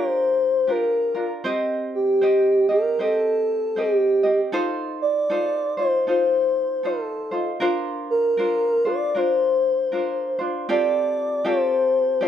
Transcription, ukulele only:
0.00 0.67 D4 soft
0.00 0.68 F4 medium
0.00 0.67 G4 soft
0.00 0.68 A#4 medium
0.67 1.15 D4 medium
0.67 1.14 F4 medium
0.67 1.15 G4 soft
0.67 1.13 A#4 medium
1.15 1.44 D4 soft
1.15 1.45 F4 soft
1.15 1.44 A#4 soft
1.44 2.22 C4 medium
1.44 2.21 G4 medium
1.44 2.21 C5 medium
1.44 2.23 D#5 medium
2.21 2.69 C4 medium
2.21 2.69 G4 medium
2.21 2.69 C5 medium
2.21 2.68 D#5 medium
2.69 2.98 C4 soft
2.69 2.99 G4 soft
2.69 2.99 D#5 medium
2.99 3.77 C4 medium
2.99 3.76 G4 medium
2.99 3.76 C5 medium
2.99 3.78 D#5 medium
3.76 4.24 C4 soft
3.76 4.23 G4 soft
3.76 4.23 C5 soft
3.76 4.22 D#5 soft
4.23 4.53 C4 soft
4.23 4.52 G4 soft
4.23 4.53 D#5 medium
4.52 5.29 D#4 medium
4.52 5.31 F4 medium
4.52 5.29 A4 medium
4.52 5.31 C5 loud
5.30 5.77 D#4 medium
5.30 5.77 F4 medium
5.30 5.77 A4 medium
5.30 5.76 C5 medium
5.77 6.07 D#4 soft
5.77 6.07 F4 soft
5.77 6.07 C5 soft
6.07 6.83 D#4 medium
6.07 6.84 F4 medium
6.07 6.82 A4 soft
6.07 6.85 C5 medium
6.83 7.31 D#4 medium
6.83 7.31 F4 soft
6.83 7.31 A4 soft
6.83 7.30 C5 medium
7.31 7.60 D#4 soft
7.31 7.60 F4 soft
7.31 7.61 C5 soft
7.60 8.37 D4 medium
7.60 8.39 F4 medium
7.60 8.36 A#4 medium
7.60 8.39 C5 medium
8.37 8.85 D4 medium
8.37 8.85 F4 medium
8.37 8.84 A#4 medium
8.37 8.84 C5 medium
8.85 9.14 D4 soft
8.85 9.15 F4 soft
8.85 9.14 C5 soft
9.15 9.91 D4 medium
9.15 9.92 F4 medium
9.15 9.91 A#4 soft
9.15 9.93 C5 medium
9.92 10.39 D4 soft
9.92 10.39 F4 medium
9.92 10.38 A#4 soft
9.92 10.37 C5 soft
10.39 10.69 D4 soft
10.39 10.69 F4 soft
10.39 10.68 C5 medium
10.69 11.45 C4 medium
10.69 11.45 F4 medium
10.69 11.43 G4 medium
10.69 11.45 A4 medium
11.45 12.21 C4 medium
11.45 12.22 F4 medium
11.45 12.20 G4 medium
11.45 12.21 A4 medium
12.21 12.28 C4 medium
12.21 12.28 F4 medium
12.21 12.28 G4 medium
12.21 12.28 A4 medium

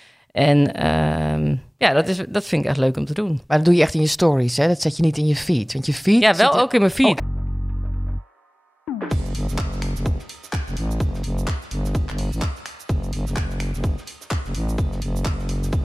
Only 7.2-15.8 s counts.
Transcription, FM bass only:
7.20 8.17 F#1 medium
9.11 9.33 F#1 loud
9.35 9.47 G1 medium
9.49 9.57 F#1 loud
9.58 9.94 F#1 loud
9.96 10.18 F#1 loud
10.67 10.75 F#1 loud
10.77 10.99 A1 loud
11.00 11.22 F#1 loud
11.24 11.46 F#1 loud
11.71 12.07 G1 loud
12.09 12.30 G1 loud
12.33 12.40 A1 loud
12.89 13.11 F#1 loud
13.13 13.25 G1 loud
13.27 13.35 F#1 loud
13.36 13.72 F#1 loud
13.74 13.96 F#1 medium
14.45 14.53 F#1 medium
14.54 14.77 A1 medium
14.78 15.00 F#1 loud
15.02 15.24 F#1 loud
15.25 15.71 F#1 loud
15.73 15.84 F#1 medium

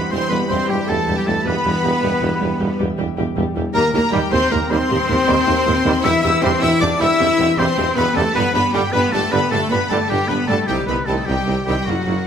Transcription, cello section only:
0.00 0.11 B3 medium
0.12 0.30 C4 medium
0.31 0.50 B3 loud
0.50 0.69 C4 medium
0.69 0.88 G3 medium
0.89 0.97 A3 medium
1.17 1.21 G3 medium
1.26 1.34 A3 loud
1.46 2.77 B3 loud
3.75 3.93 A#3 loud
3.94 4.13 A#3 loud
4.14 4.21 G3 loud
4.32 4.51 C4 loud
4.51 4.70 A#3 loud
4.70 6.02 C4 loud
6.04 6.23 E4 loud
6.24 6.43 E4 loud
6.43 6.62 C4 loud
6.62 6.82 E4 loud
6.81 7.01 D4 loud
7.01 7.57 E4 loud
7.58 7.96 C4 loud
7.96 8.16 B3 loud
8.16 8.35 A3 loud
8.35 8.53 B3 loud
8.54 8.73 B3 loud
8.74 8.94 G3 loud
8.93 9.12 B3 loud
9.12 9.32 A3 loud
9.32 9.51 B3 loud
9.51 9.71 A3 loud
9.71 9.90 B3 loud
9.90 10.10 A3 loud
10.10 10.29 G3 medium
10.29 10.49 B3 loud
10.48 10.68 A3 loud
10.68 10.88 G3 loud
10.88 11.07 B3 medium
11.08 11.27 A3 medium
11.27 11.66 G3 medium
11.67 11.87 G3 medium
11.87 12.27 F#3 medium

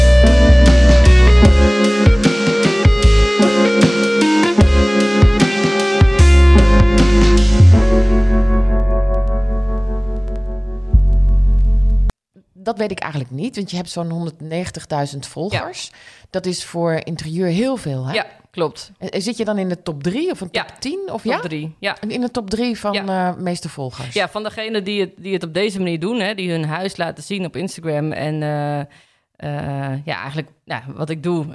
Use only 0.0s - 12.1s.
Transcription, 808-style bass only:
0.00 0.44 B1 medium
0.48 1.02 B1 medium
1.06 1.41 B1 loud
1.45 1.64 C#2 medium
3.03 3.22 G#1 medium
4.61 4.80 C#2 medium
6.19 6.58 C#2 medium
6.59 7.55 G#1 medium
7.59 7.75 F2 medium
7.77 10.89 F#1 medium
10.93 12.10 F#1 medium

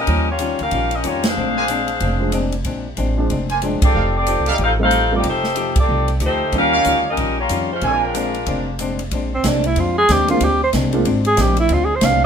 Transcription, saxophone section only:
0.00 0.27 C#4 medium
0.00 0.27 G4 medium
0.00 0.27 A#4 medium
0.00 0.27 D#5 medium
0.30 0.59 A#3 medium
0.30 0.59 F4 medium
0.30 0.59 G4 medium
0.30 0.59 C#5 medium
0.63 0.93 C#4 medium
0.63 0.94 G4 medium
0.63 0.93 A#4 medium
0.63 0.94 F5 medium
0.95 1.06 C#4 medium
0.95 1.06 G4 medium
0.95 1.06 A#4 medium
0.95 1.06 D#5 medium
1.07 1.26 A#3 medium
1.07 1.26 F4 medium
1.07 1.26 G4 medium
1.07 1.26 C#5 medium
1.27 2.51 D4 medium
1.27 2.51 G#4 medium
1.27 2.51 C5 medium
1.27 2.51 F5 medium
3.84 4.13 C4 medium
3.84 4.13 G4 medium
3.84 4.14 A4 medium
3.84 4.13 D5 medium
4.17 4.46 C4 medium
4.17 4.46 G4 medium
4.17 4.47 A4 medium
4.17 4.46 D5 medium
4.51 4.61 A#3 medium
4.51 4.61 D#4 medium
4.51 4.61 G4 medium
4.51 4.61 D5 medium
4.63 4.71 D#4 medium
4.63 4.72 A4 medium
4.63 4.72 C5 medium
4.63 4.72 F5 medium
4.83 5.12 D#4 medium
4.83 5.12 A4 medium
4.83 5.12 C5 medium
4.83 5.12 F5 loud
5.16 5.27 A#3 medium
5.16 5.26 D#4 medium
5.16 5.27 G4 medium
5.16 5.27 D5 medium
5.28 5.75 A3 medium
5.28 5.75 D#4 medium
5.28 5.75 G4 medium
5.28 5.75 C5 medium
5.80 6.11 C4 medium
5.80 6.11 G4 medium
5.80 6.11 A4 medium
5.80 6.11 D5 medium
6.26 6.54 A3 medium
6.26 6.54 D#4 medium
6.26 6.54 G4 medium
6.26 6.54 C5 loud
6.57 7.04 C#4 medium
6.57 7.04 G4 medium
6.57 7.04 A#4 medium
6.57 7.04 F5 medium
7.10 7.38 C#4 medium
7.10 7.38 G4 medium
7.10 7.38 A#4 medium
7.10 7.38 D#5 medium
7.40 7.69 A#3 medium
7.40 7.69 F4 medium
7.40 7.69 G4 medium
7.40 7.70 C#5 medium
7.72 7.83 G#3 medium
7.72 7.83 C#4 medium
7.72 7.83 F4 medium
7.72 7.83 C5 medium
7.85 8.77 G#3 medium
7.85 8.77 D4 medium
7.85 8.77 F4 medium
7.85 8.77 A#4 medium

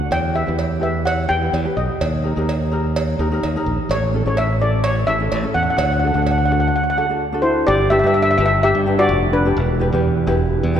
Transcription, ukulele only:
0.00 0.10 F#4 medium
0.00 0.11 A4 medium
0.00 0.11 D5 medium
0.33 0.41 E4 medium
0.33 0.42 G4 medium
0.33 0.42 B4 medium
0.46 0.68 E4 medium
0.46 0.68 G4 soft
0.46 0.69 B4 medium
0.79 1.10 E4 medium
0.79 1.10 G4 medium
0.79 1.11 B4 medium
1.28 1.36 E4 medium
1.28 1.37 G4 medium
1.28 1.37 B4 medium
1.41 1.55 E4 medium
1.41 1.55 G4 medium
1.41 1.56 B4 medium
1.64 2.00 E4 medium
1.64 2.00 G4 medium
1.64 2.01 B4 medium
2.23 2.31 D#4 medium
2.23 2.32 G4 medium
2.23 2.32 A#4 medium
2.36 2.58 D#4 medium
2.36 2.58 G4 medium
2.36 2.59 A#4 medium
2.72 3.00 D#4 medium
2.72 3.01 G4 medium
2.72 3.01 A#4 medium
3.19 3.27 D#4 medium
3.19 3.27 G4 medium
3.19 3.27 A#4 medium
3.32 3.45 D#4 medium
3.32 3.45 G4 medium
3.32 3.46 A#4 medium
3.56 3.90 D#4 medium
3.56 3.91 G4 medium
3.56 3.91 A#4 medium
4.14 4.21 C#4 medium
4.14 4.21 E4 medium
4.14 4.22 A4 medium
4.26 4.47 C#4 medium
4.26 4.48 E4 medium
4.26 4.48 A4 medium
4.60 4.89 C#4 medium
4.60 4.90 E4 medium
4.60 4.90 A4 medium
5.08 5.16 C#4 medium
5.08 5.16 E4 medium
5.08 5.16 A4 medium
5.20 5.34 C#4 medium
5.20 5.35 E4 medium
5.20 5.35 A4 medium
5.43 5.78 C#4 medium
5.43 5.79 E4 medium
5.43 5.79 A4 medium
6.03 6.10 D4 medium
6.03 6.11 F#4 medium
6.03 6.11 A4 medium
6.16 6.37 D4 medium
6.16 6.37 F#4 medium
6.16 6.38 A4 medium
6.50 6.79 D4 medium
6.50 6.79 F#4 medium
6.50 6.79 A4 medium
6.96 7.04 D4 medium
6.96 7.05 F#4 medium
6.96 7.05 A4 medium
7.09 7.23 D4 medium
7.09 7.23 F#4 medium
7.09 7.24 A4 medium
7.33 7.68 D4 medium
7.33 7.68 F#4 medium
7.33 7.68 A4 medium
7.91 7.99 D4 medium
7.91 7.99 G4 medium
7.91 7.99 B4 medium
8.04 8.25 D4 medium
8.04 8.25 G4 medium
8.04 8.26 B4 medium
8.39 8.67 D4 medium
8.39 8.68 G4 medium
8.39 8.68 B4 medium
8.86 8.94 D4 medium
8.86 8.94 G4 medium
8.86 8.94 B4 medium
8.98 9.26 D4 medium
8.98 9.27 G4 medium
8.98 9.27 B4 medium
9.45 9.57 D4 medium
9.45 9.57 G4 medium
9.45 9.57 B4 medium
9.79 9.87 E4 medium
9.79 9.88 G4 medium
9.79 9.88 B4 medium
9.93 10.14 E4 medium
9.93 10.14 G4 medium
9.93 10.15 B4 medium
10.27 10.55 E4 medium
10.27 10.56 G4 medium
10.27 10.56 B4 loud
10.74 10.79 E4 medium
10.74 10.79 G4 medium
10.74 10.79 B4 loud

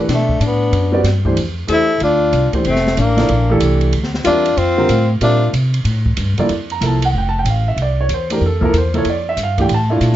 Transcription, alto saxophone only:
0.10 0.39 D4 medium
0.42 1.02 D4 medium
1.69 1.99 A4 medium
2.03 2.51 F4 medium
2.67 2.96 C4 medium
2.98 3.58 D4 medium
4.25 4.56 F4 medium
4.56 5.09 F4 medium
5.22 5.51 F4 medium

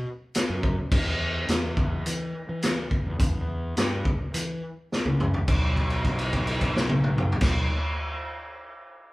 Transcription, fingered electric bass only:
0.49 0.76 F#2 loud
0.91 1.45 E2 loud
1.49 2.02 E2 loud
2.06 2.33 E3 loud
2.49 2.75 E3 loud
3.06 3.19 E2 medium
3.20 3.73 E2 medium
3.77 4.03 G2 loud
4.34 4.60 E3 medium
5.05 5.32 C#2 medium
5.48 7.31 B1 medium
7.41 7.65 B1 loud

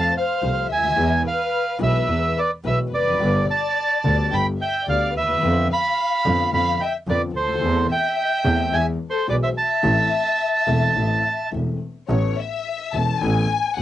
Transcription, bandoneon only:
0.00 0.14 A5 medium
0.17 0.67 F5 medium
0.72 1.22 G#5 medium
1.27 1.78 F5 medium
1.83 2.39 E5 medium
2.39 2.51 D5 medium
2.67 2.79 E5 medium
2.94 3.45 D5 medium
3.50 4.36 A5 medium
4.34 4.46 B5 medium
4.62 4.86 G5 medium
4.89 5.14 F5 medium
5.17 5.68 E5 medium
5.73 6.50 B5 medium
6.54 6.81 B5 medium
6.81 6.93 G5 medium
7.10 7.22 D5 medium
7.37 7.87 C5 medium
7.92 8.76 G5 medium
8.74 8.86 G#5 medium
9.10 9.27 C5 medium
9.30 9.36 D5 medium
9.43 9.49 E5 medium
9.58 11.50 A5 medium

